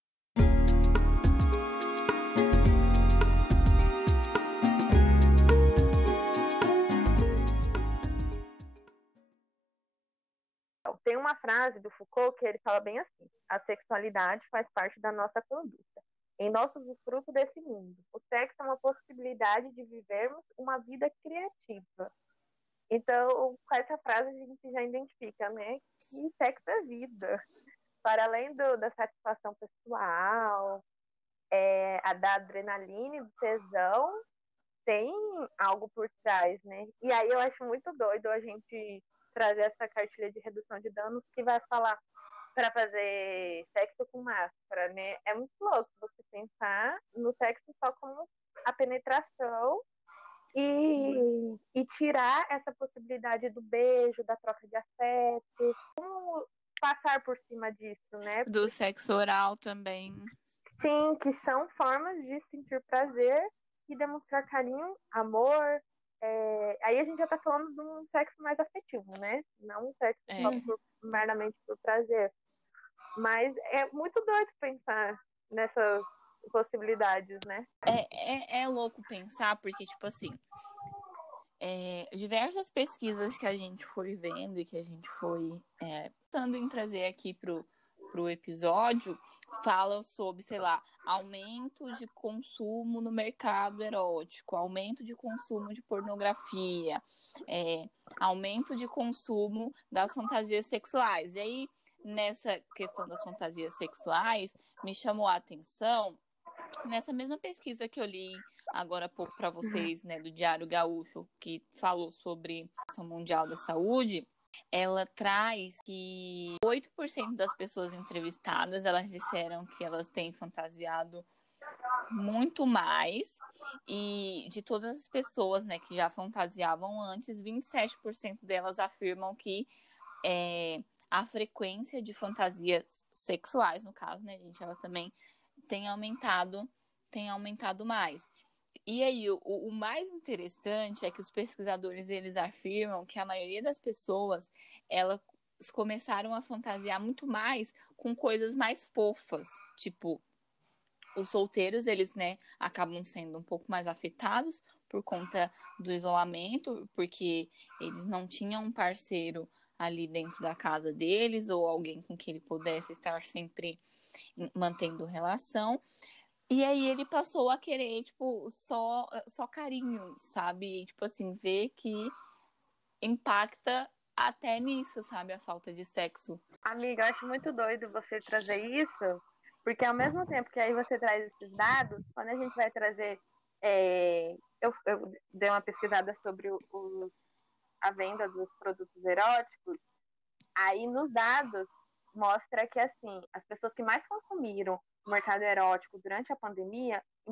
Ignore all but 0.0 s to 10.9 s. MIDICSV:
0, 0, Header, 1, 7, 480
1, 0, Start_track
1, 0, Tempo, 566038
1, 332, Time_signature, 4, 2, 24, 8
1, 9203, End_track
2, 0, Start_track
2, 0, Title_t, "Analog synth pad"
2, 0, Program_c, 0, 89
2, 329, Note_on_c, 0, 77, 71
2, 330, Note_on_c, 0, 85, 67
2, 330, Note_on_c, 0, 87, 84
2, 331, Note_on_c, 0, 68, 71
2, 2231, Note_off_c, 0, 85, 0
2, 2232, Note_off_c, 0, 68, 0
2, 2252, Note_on_c, 0, 67, 78
2, 2255, Note_on_c, 0, 82, 70
2, 4136, Note_off_c, 0, 77, 0
2, 4137, Note_off_c, 0, 87, 0
2, 4152, Note_off_c, 0, 67, 0
2, 4154, Note_off_c, 0, 82, 0
2, 4173, Note_on_c, 0, 80, 70
2, 4174, Note_on_c, 0, 75, 70
2, 4174, Note_on_c, 0, 85, 86
2, 4177, Note_on_c, 0, 66, 81
2, 6073, Note_off_c, 0, 75, 0
2, 6073, Note_off_c, 0, 80, 0
2, 6075, Note_off_c, 0, 66, 0
2, 6090, Note_on_c, 0, 68, 75
2, 6091, Note_on_c, 0, 82, 74
2, 6093, Note_on_c, 0, 78, 71
2, 7979, Note_off_c, 0, 85, 0
2, 7991, Note_off_c, 0, 68, 0
2, 7992, Note_off_c, 0, 82, 0
2, 7993, Note_off_c, 0, 78, 0
2, 9203, End_track
3, 0, Start_track
3, 0, Title_t, "Nylon-string guitar"
3, 0, Program_c, 1, 24
3, 4194, Note_on_c, 1, 68, 104
3, 4661, Note_off_c, 1, 68, 0
3, 4665, Note_on_c, 1, 70, 106
3, 5150, Note_off_c, 1, 70, 0
3, 5153, Note_on_c, 1, 68, 94
3, 5366, Note_off_c, 1, 68, 0
3, 5395, Note_on_c, 1, 63, 84
3, 5629, Note_on_c, 1, 66, 97
3, 5630, Note_off_c, 1, 63, 0
3, 5977, Note_off_c, 1, 66, 0
3, 5977, Note_on_c, 1, 65, 97
3, 6109, Note_off_c, 1, 65, 0
3, 6112, Note_on_c, 1, 70, 107
3, 6239, Note_off_c, 1, 70, 0
3, 6246, Note_on_c, 1, 68, 87
3, 6574, Note_off_c, 1, 68, 0
3, 6584, Note_on_c, 1, 68, 100
3, 6820, Note_on_c, 1, 63, 83
3, 6825, Note_off_c, 1, 68, 0
3, 7742, Note_off_c, 1, 63, 0
3, 9203, End_track
4, 0, Start_track
4, 0, Title_t, "Kalimba"
4, 0, Program_c, 2, 108
4, 331, Note_on_c, 2, 68, 74
4, 458, Note_off_c, 2, 68, 0
4, 572, Note_on_c, 2, 65, 64
4, 692, Note_off_c, 2, 65, 0
4, 814, Note_on_c, 2, 63, 81
4, 933, Note_off_c, 2, 63, 0
4, 1050, Note_on_c, 2, 61, 89
4, 1178, Note_off_c, 2, 61, 0
4, 1292, Note_on_c, 2, 68, 73
4, 1419, Note_off_c, 2, 68, 0
4, 1531, Note_on_c, 2, 65, 70
4, 1652, Note_off_c, 2, 65, 0
4, 1774, Note_on_c, 2, 63, 83
4, 1893, Note_off_c, 2, 63, 0
4, 2011, Note_on_c, 2, 61, 88
4, 2138, Note_off_c, 2, 61, 0
4, 2252, Note_on_c, 2, 67, 78
4, 2379, Note_off_c, 2, 67, 0
4, 2488, Note_on_c, 2, 65, 72
4, 2610, Note_off_c, 2, 65, 0
4, 2732, Note_on_c, 2, 63, 77
4, 2852, Note_off_c, 2, 63, 0
4, 2972, Note_on_c, 2, 60, 94
4, 3099, Note_off_c, 2, 60, 0
4, 3212, Note_on_c, 2, 67, 78
4, 3339, Note_off_c, 2, 67, 0
4, 3453, Note_on_c, 2, 65, 70
4, 3573, Note_off_c, 2, 65, 0
4, 3691, Note_on_c, 2, 63, 80
4, 3812, Note_off_c, 2, 63, 0
4, 3934, Note_on_c, 2, 60, 98
4, 4060, Note_off_c, 2, 60, 0
4, 4173, Note_on_c, 2, 68, 83
4, 4299, Note_off_c, 2, 68, 0
4, 4415, Note_on_c, 2, 66, 71
4, 4534, Note_off_c, 2, 66, 0
4, 4657, Note_on_c, 2, 63, 84
4, 4774, Note_off_c, 2, 63, 0
4, 4893, Note_on_c, 2, 61, 93
4, 5019, Note_off_c, 2, 61, 0
4, 5133, Note_on_c, 2, 68, 79
4, 5260, Note_off_c, 2, 68, 0
4, 5373, Note_on_c, 2, 66, 70
4, 5493, Note_off_c, 2, 66, 0
4, 5612, Note_on_c, 2, 63, 85
4, 5732, Note_off_c, 2, 63, 0
4, 5850, Note_on_c, 2, 61, 96
4, 5978, Note_off_c, 2, 61, 0
4, 6091, Note_on_c, 2, 68, 75
4, 6218, Note_off_c, 2, 68, 0
4, 6331, Note_on_c, 2, 66, 73
4, 6452, Note_off_c, 2, 66, 0
4, 6570, Note_on_c, 2, 63, 83
4, 6691, Note_off_c, 2, 63, 0
4, 6809, Note_on_c, 2, 61, 105
4, 6937, Note_off_c, 2, 61, 0
4, 7052, Note_on_c, 2, 68, 79
4, 7179, Note_off_c, 2, 68, 0
4, 7290, Note_on_c, 2, 61, 75
4, 7411, Note_off_c, 2, 61, 0
4, 7426, Note_on_c, 2, 68, 96
4, 7521, Note_off_c, 2, 68, 0
4, 7533, Note_on_c, 2, 66, 84
4, 7653, Note_off_c, 2, 66, 0
4, 7771, Note_on_c, 2, 73, 91
4, 7891, Note_off_c, 2, 73, 0
4, 9203, End_track
5, 0, Start_track
5, 0, Title_t, "Nylon-string guitar"
5, 0, Program_c, 3, 24
5, 307, Note_on_c, 3, 58, 83
5, 321, Note_on_c, 3, 61, 76
5, 336, Note_on_c, 3, 65, 74
5, 348, Note_on_c, 3, 68, 83
5, 1973, Note_off_c, 3, 58, 0
5, 1981, Note_off_c, 3, 61, 0
5, 1988, Note_off_c, 3, 65, 0
5, 1994, Note_off_c, 3, 68, 0
5, 1995, Note_on_c, 3, 58, 86
5, 2003, Note_on_c, 3, 61, 81
5, 2008, Note_on_c, 3, 65, 77
5, 2016, Note_on_c, 3, 68, 99
5, 2218, Note_off_c, 3, 58, 0
5, 2222, Note_off_c, 3, 61, 0
5, 2224, Note_off_c, 3, 65, 0
5, 2228, Note_off_c, 3, 68, 0
5, 2228, Note_on_c, 3, 58, 87
5, 2241, Note_on_c, 3, 60, 75
5, 2254, Note_on_c, 3, 63, 77
5, 2268, Note_on_c, 3, 67, 85
5, 3894, Note_off_c, 3, 58, 0
5, 3901, Note_off_c, 3, 60, 0
5, 3907, Note_off_c, 3, 63, 0
5, 3914, Note_off_c, 3, 67, 0
5, 3918, Note_on_c, 3, 58, 91
5, 3927, Note_on_c, 3, 60, 81
5, 3932, Note_on_c, 3, 63, 82
5, 3940, Note_on_c, 3, 67, 103
5, 4139, Note_off_c, 3, 58, 0
5, 4144, Note_off_c, 3, 60, 0
5, 4146, Note_off_c, 3, 63, 0
5, 4149, Note_on_c, 3, 56, 90
5, 4150, Note_off_c, 3, 67, 0
5, 4164, Note_on_c, 3, 59, 78
5, 4177, Note_on_c, 3, 63, 77
5, 4190, Note_on_c, 3, 66, 91
5, 5815, Note_off_c, 3, 56, 0
5, 5822, Note_off_c, 3, 59, 0
5, 5828, Note_off_c, 3, 63, 0
5, 5835, Note_off_c, 3, 66, 0
5, 5843, Note_on_c, 3, 56, 91
5, 5849, Note_on_c, 3, 59, 85
5, 5858, Note_on_c, 3, 63, 86
5, 5862, Note_on_c, 3, 66, 106
5, 6062, Note_off_c, 3, 56, 0
5, 6065, Note_off_c, 3, 59, 0
5, 6069, Note_off_c, 3, 63, 0
5, 6071, Note_off_c, 3, 66, 0
5, 6072, Note_on_c, 3, 58, 83
5, 6084, Note_on_c, 3, 61, 82
5, 6099, Note_on_c, 3, 63, 77
5, 6114, Note_on_c, 3, 66, 98
5, 7736, Note_off_c, 3, 58, 0
5, 7742, Note_off_c, 3, 61, 0
5, 7750, Note_off_c, 3, 63, 0
5, 7757, Note_off_c, 3, 66, 0
5, 7757, Note_on_c, 3, 58, 94
5, 7766, Note_on_c, 3, 61, 88
5, 7770, Note_on_c, 3, 63, 87
5, 7778, Note_on_c, 3, 66, 104
5, 7979, Note_off_c, 3, 58, 0
5, 7983, Note_off_c, 3, 61, 0
5, 7985, Note_off_c, 3, 63, 0
5, 7989, Note_off_c, 3, 66, 0
5, 9203, End_track
6, 0, Start_track
6, 0, Title_t, "Analog synth bass"
6, 0, Program_c, 4, 38
6, 330, Note_on_c, 4, 27, 91
6, 986, Note_off_c, 4, 27, 0
6, 1049, Note_on_c, 4, 27, 83
6, 1133, Note_off_c, 4, 27, 0
6, 2139, Note_on_c, 4, 29, 85
6, 2903, Note_off_c, 4, 29, 0
6, 2971, Note_on_c, 4, 29, 92
6, 3212, Note_on_c, 4, 27, 76
6, 3224, Note_off_c, 4, 29, 0
6, 3294, Note_off_c, 4, 27, 0
6, 4174, Note_on_c, 4, 37, 101
6, 4828, Note_off_c, 4, 37, 0
6, 4892, Note_on_c, 4, 37, 93
6, 4974, Note_off_c, 4, 37, 0
6, 5988, Note_on_c, 4, 32, 83
6, 6748, Note_off_c, 4, 32, 0
6, 6811, Note_on_c, 4, 32, 97
6, 7048, Note_on_c, 4, 30, 77
6, 7060, Note_off_c, 4, 32, 0
6, 7132, Note_off_c, 4, 30, 0
6, 9203, End_track
7, 0, Start_track
7, 0, Title_t, "Drums"
7, 331, Note_on_c, 9, 36, 113
7, 335, Note_on_c, 9, 82, 31
7, 416, Note_off_c, 9, 36, 0
7, 420, Note_off_c, 9, 82, 0
7, 576, Note_on_c, 9, 82, 68
7, 661, Note_off_c, 9, 82, 0
7, 710, Note_on_c, 9, 82, 43
7, 794, Note_off_c, 9, 82, 0
7, 808, Note_on_c, 9, 37, 94
7, 816, Note_on_c, 9, 82, 29
7, 893, Note_off_c, 9, 37, 0
7, 901, Note_off_c, 9, 82, 0
7, 1050, Note_on_c, 9, 36, 96
7, 1052, Note_on_c, 9, 60, 68
7, 1056, Note_on_c, 9, 82, 73
7, 1135, Note_off_c, 9, 36, 0
7, 1137, Note_off_c, 9, 60, 0
7, 1141, Note_off_c, 9, 82, 0
7, 1183, Note_on_c, 9, 36, 98
7, 1193, Note_on_c, 9, 82, 39
7, 1268, Note_off_c, 9, 36, 0
7, 1277, Note_off_c, 9, 82, 0
7, 1296, Note_on_c, 9, 82, 29
7, 1381, Note_off_c, 9, 82, 0
7, 1537, Note_on_c, 9, 82, 72
7, 1621, Note_off_c, 9, 82, 0
7, 1670, Note_on_c, 9, 82, 38
7, 1755, Note_off_c, 9, 82, 0
7, 1771, Note_on_c, 9, 37, 94
7, 1779, Note_on_c, 9, 82, 29
7, 1856, Note_off_c, 9, 37, 0
7, 1863, Note_off_c, 9, 82, 0
7, 2013, Note_on_c, 9, 82, 76
7, 2098, Note_off_c, 9, 82, 0
7, 2146, Note_on_c, 9, 60, 65
7, 2149, Note_on_c, 9, 82, 40
7, 2231, Note_off_c, 9, 60, 0
7, 2234, Note_off_c, 9, 82, 0
7, 2251, Note_on_c, 9, 36, 116
7, 2255, Note_on_c, 9, 82, 31
7, 2335, Note_off_c, 9, 36, 0
7, 2340, Note_off_c, 9, 82, 0
7, 2495, Note_on_c, 9, 82, 73
7, 2580, Note_off_c, 9, 82, 0
7, 2628, Note_on_c, 9, 82, 45
7, 2713, Note_off_c, 9, 82, 0
7, 2724, Note_on_c, 9, 37, 99
7, 2732, Note_on_c, 9, 82, 34
7, 2809, Note_off_c, 9, 37, 0
7, 2817, Note_off_c, 9, 82, 0
7, 2971, Note_on_c, 9, 36, 106
7, 2973, Note_on_c, 9, 82, 77
7, 2977, Note_on_c, 9, 60, 63
7, 3056, Note_off_c, 9, 36, 0
7, 3058, Note_off_c, 9, 82, 0
7, 3062, Note_off_c, 9, 60, 0
7, 3105, Note_on_c, 9, 36, 106
7, 3109, Note_on_c, 9, 82, 45
7, 3190, Note_off_c, 9, 36, 0
7, 3194, Note_off_c, 9, 82, 0
7, 3219, Note_on_c, 9, 82, 30
7, 3303, Note_off_c, 9, 82, 0
7, 3451, Note_on_c, 9, 36, 102
7, 3458, Note_on_c, 9, 82, 76
7, 3536, Note_off_c, 9, 36, 0
7, 3543, Note_off_c, 9, 82, 0
7, 3592, Note_on_c, 9, 82, 43
7, 3677, Note_off_c, 9, 82, 0
7, 3691, Note_on_c, 9, 37, 94
7, 3699, Note_on_c, 9, 82, 30
7, 3776, Note_off_c, 9, 37, 0
7, 3784, Note_off_c, 9, 82, 0
7, 3939, Note_on_c, 9, 82, 75
7, 4023, Note_off_c, 9, 82, 0
7, 4065, Note_on_c, 9, 60, 67
7, 4074, Note_on_c, 9, 82, 44
7, 4150, Note_off_c, 9, 60, 0
7, 4158, Note_off_c, 9, 82, 0
7, 4172, Note_on_c, 9, 36, 118
7, 4181, Note_on_c, 9, 82, 31
7, 4257, Note_off_c, 9, 36, 0
7, 4266, Note_off_c, 9, 82, 0
7, 4422, Note_on_c, 9, 82, 78
7, 4507, Note_off_c, 9, 82, 0
7, 4558, Note_on_c, 9, 82, 46
7, 4642, Note_off_c, 9, 82, 0
7, 4655, Note_on_c, 9, 37, 100
7, 4663, Note_on_c, 9, 82, 34
7, 4740, Note_off_c, 9, 37, 0
7, 4748, Note_off_c, 9, 82, 0
7, 4888, Note_on_c, 9, 60, 63
7, 4894, Note_on_c, 9, 36, 97
7, 4902, Note_on_c, 9, 82, 77
7, 4973, Note_off_c, 9, 60, 0
7, 4979, Note_off_c, 9, 36, 0
7, 4987, Note_off_c, 9, 82, 0
7, 5028, Note_on_c, 9, 36, 107
7, 5034, Note_on_c, 9, 82, 44
7, 5113, Note_off_c, 9, 36, 0
7, 5119, Note_off_c, 9, 82, 0
7, 5141, Note_on_c, 9, 82, 32
7, 5225, Note_off_c, 9, 82, 0
7, 5381, Note_on_c, 9, 82, 83
7, 5466, Note_off_c, 9, 82, 0
7, 5512, Note_on_c, 9, 82, 45
7, 5597, Note_off_c, 9, 82, 0
7, 5611, Note_on_c, 9, 37, 99
7, 5619, Note_on_c, 9, 82, 32
7, 5695, Note_off_c, 9, 37, 0
7, 5703, Note_off_c, 9, 82, 0
7, 5857, Note_on_c, 9, 82, 78
7, 5942, Note_off_c, 9, 82, 0
7, 5984, Note_on_c, 9, 60, 69
7, 5990, Note_on_c, 9, 82, 44
7, 6069, Note_off_c, 9, 60, 0
7, 6074, Note_off_c, 9, 82, 0
7, 6093, Note_on_c, 9, 36, 115
7, 6098, Note_on_c, 9, 82, 34
7, 6178, Note_off_c, 9, 36, 0
7, 6183, Note_off_c, 9, 82, 0
7, 6338, Note_on_c, 9, 82, 76
7, 6422, Note_off_c, 9, 82, 0
7, 6467, Note_on_c, 9, 36, 58
7, 6473, Note_on_c, 9, 82, 46
7, 6551, Note_off_c, 9, 36, 0
7, 6558, Note_off_c, 9, 82, 0
7, 6570, Note_on_c, 9, 37, 97
7, 6578, Note_on_c, 9, 82, 32
7, 6655, Note_off_c, 9, 37, 0
7, 6663, Note_off_c, 9, 82, 0
7, 6810, Note_on_c, 9, 60, 66
7, 6812, Note_on_c, 9, 36, 105
7, 6815, Note_on_c, 9, 82, 78
7, 6895, Note_off_c, 9, 60, 0
7, 6896, Note_off_c, 9, 36, 0
7, 6899, Note_off_c, 9, 82, 0
7, 6946, Note_on_c, 9, 36, 103
7, 6949, Note_on_c, 9, 82, 44
7, 7031, Note_off_c, 9, 36, 0
7, 7034, Note_off_c, 9, 82, 0
7, 7056, Note_on_c, 9, 82, 31
7, 7141, Note_off_c, 9, 82, 0
7, 7292, Note_on_c, 9, 36, 100
7, 7294, Note_on_c, 9, 82, 83
7, 7377, Note_off_c, 9, 36, 0
7, 7379, Note_off_c, 9, 82, 0
7, 7431, Note_on_c, 9, 82, 43
7, 7515, Note_off_c, 9, 82, 0
7, 7526, Note_on_c, 9, 37, 92
7, 7534, Note_on_c, 9, 82, 33
7, 7611, Note_off_c, 9, 37, 0
7, 7619, Note_off_c, 9, 82, 0
7, 7772, Note_on_c, 9, 82, 78
7, 7856, Note_off_c, 9, 82, 0
7, 7901, Note_on_c, 9, 60, 62
7, 7907, Note_on_c, 9, 82, 46
7, 7986, Note_off_c, 9, 60, 0
7, 7992, Note_off_c, 9, 82, 0
7, 9203, End_track
0, 0, End_of_file